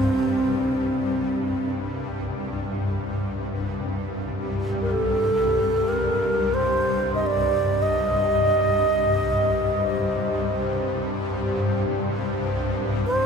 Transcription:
Already playing: ambient pad C2 G2, alto flute C4
3.74 ambient pad C2 G2
4.18 glass harmonica G4
4.82 alto flute A#4
4.92 alto flute A4
5.88 alto flute A#4
6.54 alto flute C5
7.15 alto flute D#5
7.27 alto flute D5
7.82 alto flute D#5
9.56 glass harmonica C5
13.07 alto flute C5

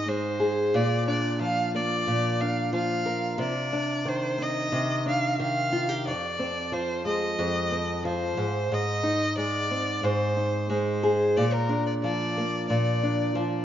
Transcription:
Already playing: nylon-string guitar G#2 C4 D#4, violin D#5
0.08 nylon-string guitar G#3, violin C5
0.40 nylon-string guitar G#4
0.74 nylon-string guitar A#2, violin D5
1.08 nylon-string guitar D4, violin D5
1.41 nylon-string guitar F3, violin F5
1.75 nylon-string guitar A#3, violin D5
2.07 nylon-string guitar A#2
2.41 nylon-string guitar D4, violin F5
2.73 nylon-string guitar F3, violin F5
3.06 nylon-string guitar A#4
3.38 nylon-string guitar C3, violin D5
3.73 nylon-string guitar D4
4.05 nylon-string guitar D#3, violin C5
4.38 nylon-string guitar C4
4.43 violin D#5
4.72 nylon-string guitar C3
5.06 nylon-string guitar D4, violin F5
5.39 nylon-string guitar D#3, violin F5
5.72 nylon-string guitar F4
5.89 nylon-string guitar G4
6.07 nylon-string guitar F2, violin D5
6.39 nylon-string guitar C4
6.72 nylon-string guitar F3, violin C5
7.05 nylon-string guitar G#3, violin D#5
7.39 nylon-string guitar F2
7.72 nylon-string guitar C4
8.05 nylon-string guitar F3, violin C5
8.37 nylon-string guitar G#2
8.72 nylon-string guitar G#2, violin D#5
9.03 nylon-string guitar D#4
9.37 nylon-string guitar G#3, violin D5
9.71 nylon-string guitar C4
10.03 nylon-string guitar G#2, violin C5
10.37 nylon-string guitar D#4
10.70 nylon-string guitar G#3, violin C5
11.03 nylon-string guitar G#4
11.37 nylon-string guitar A#2, violin D5
11.53 violin A#4
11.69 nylon-string guitar D4
11.87 violin D5
12.03 nylon-string guitar F3, violin D5
12.37 nylon-string guitar A#3
12.69 nylon-string guitar A#2, violin D5
13.03 nylon-string guitar D4
13.35 nylon-string guitar F3

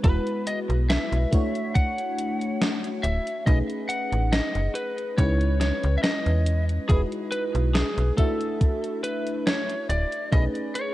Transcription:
0.03 fm bass E1, fm electric piano G#3 B3 E4 F#4 B4, lead electric guitar B4, kick, closed hi-hat
0.27 closed hi-hat
0.47 lead electric guitar D#5, closed hi-hat
0.69 fm bass B1, closed hi-hat
0.90 lead electric guitar E5, snare, closed hi-hat
1.12 fm bass B1, closed hi-hat
1.31 fm electric piano A3 D4 E4 F#4 C#5, kick, closed hi-hat
1.55 closed hi-hat
1.75 lead electric guitar F#5, kick, closed hi-hat
1.98 closed hi-hat
2.18 closed hi-hat
2.41 closed hi-hat
2.62 snare, closed hi-hat
2.84 closed hi-hat
3.03 fm bass D1, lead electric guitar E5, closed hi-hat
3.27 closed hi-hat
3.45 fm bass B1, fm electric piano A3 C#4 D#4 G#4 B4, lead electric guitar D#5, kick, closed hi-hat
3.70 closed hi-hat
3.89 lead electric guitar F#5, closed hi-hat
4.12 fm bass A1, closed hi-hat
4.32 lead electric guitar D#5, snare, closed hi-hat
4.55 fm bass F#1, closed hi-hat
4.75 lead electric guitar B4, closed hi-hat
4.98 closed hi-hat
5.17 fm bass C#2, fm electric piano G#3 C#4 D#4 E4 B4, lead electric guitar C#5, kick, closed hi-hat
5.41 closed hi-hat
5.61 lead electric guitar C#5, snare, closed hi-hat
5.84 fm bass C#2, closed hi-hat
5.98 lead electric guitar E5
6.03 lead electric guitar D#5, snare, closed hi-hat
6.26 fm bass E2, closed hi-hat
6.46 closed hi-hat
6.69 closed hi-hat
6.88 fm bass E1, fm electric piano G#3 D#4 E4 F#4 B4, lead electric guitar G#4, kick, closed hi-hat
7.12 closed hi-hat
7.32 lead electric guitar B4, closed hi-hat
7.55 fm bass B1, closed hi-hat
7.74 lead electric guitar G#4, snare, closed hi-hat
7.98 fm bass B1, closed hi-hat
8.17 fm electric piano A3 D4 E4 F#4 E5, lead electric guitar A4, kick, closed hi-hat
8.41 closed hi-hat
8.61 kick, closed hi-hat
8.84 closed hi-hat
9.03 lead electric guitar B4, closed hi-hat
9.27 closed hi-hat
9.47 lead electric guitar C#5, snare, closed hi-hat
9.69 closed hi-hat
9.89 fm bass D1, lead electric guitar D5, closed hi-hat
10.12 closed hi-hat
10.31 fm bass B1, fm electric piano A3 C#4 D#4 G#4 B4, lead electric guitar D#5, kick, closed hi-hat
10.55 closed hi-hat
10.75 lead electric guitar C#5, closed hi-hat

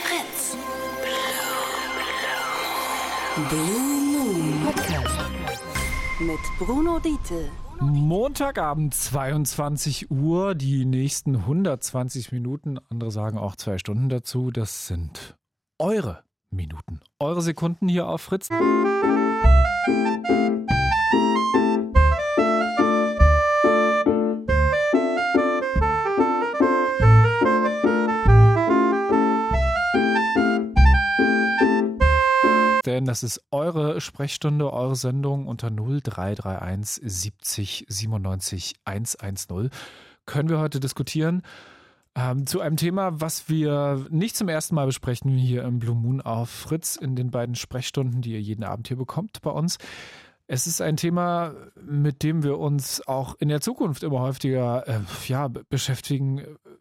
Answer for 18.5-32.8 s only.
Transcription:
18.59 upright piano A3 C#4 E4 G4, bandoneon F4
18.84 bandoneon G4
19.02 upright piano A3 C#4 E4 G4, bandoneon A4
19.09 bandoneon G4
19.16 bandoneon A4
19.44 upright bass C2, bandoneon E5
19.64 bandoneon F5
19.84 upright piano A3 C4 E4 G4, bandoneon G5
20.05 bandoneon A5
20.24 bandoneon F5
20.29 upright piano A3 C4 E4 G4
20.68 upright bass C2, bandoneon G5
20.91 bandoneon A5
21.11 upright piano A3 C4 E4 G4, bandoneon A#5
21.35 bandoneon C6
21.54 upright piano A3 C4 E4 G4, bandoneon A5
21.95 upright bass D2, bandoneon C5
22.11 bandoneon E5
22.18 bandoneon D5
22.37 upright piano A3 D4 F4 A4, bandoneon E5
22.60 bandoneon F5
22.77 upright piano A3 D4 F4 A4, bandoneon D5
23.19 upright bass D2, bandoneon D5
23.64 upright piano A3 D4 F4 A4
24.06 upright piano A3 D4 F4 A4
24.49 upright bass D2, bandoneon C5
24.72 bandoneon D5
24.93 upright piano C4 D4 F4 A4, bandoneon E5
25.17 bandoneon F5
25.34 upright piano C4 D4 F4 A4, bandoneon D5
25.61 bandoneon C5
25.76 upright bass D2
25.81 bandoneon A4
26.05 bandoneon G4
26.17 upright piano C4 D4 F4 A4, bandoneon A4
26.41 bandoneon A#4
26.54 bandoneon D5
26.60 upright piano C4 D4 F4 A4, bandoneon C5
27.00 upright bass A1, bandoneon A4
27.24 bandoneon A#4
27.41 upright piano A3 D4 F4 A4, bandoneon C5
27.65 bandoneon D5
27.83 upright piano A3 D4 F4 A4, bandoneon A#4
28.07 bandoneon A4
28.25 upright bass A1, bandoneon G4
28.56 bandoneon E4
28.67 upright piano A3 C#4 E4 G4, bandoneon F4
28.92 bandoneon G4
29.09 upright piano A3 C#4 E4 G4, bandoneon A4
29.51 upright bass C2, bandoneon E5
29.75 bandoneon F5
29.94 upright piano A3 C4 E4 G4, bandoneon G5
30.15 bandoneon A5
30.35 upright piano A3 C4 E4 G4, bandoneon F5
30.76 upright bass C2, bandoneon G5
30.85 bandoneon A5
30.94 bandoneon G5
31.18 upright piano A3 C4 E4 G4
31.58 upright piano A3 C4 E4 G4, bandoneon A5
32.01 upright bass D2, bandoneon C5
32.43 upright piano A3 D4 F4 A4

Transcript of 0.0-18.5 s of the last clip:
Fritz. Blue Moon Podcast. Mit Bruno Diete. Montagabend 22 Uhr, die nächsten 120 Minuten, andere sagen auch zwei Stunden dazu, das sind eure Minuten, eure Sekunden hier auf Fritz,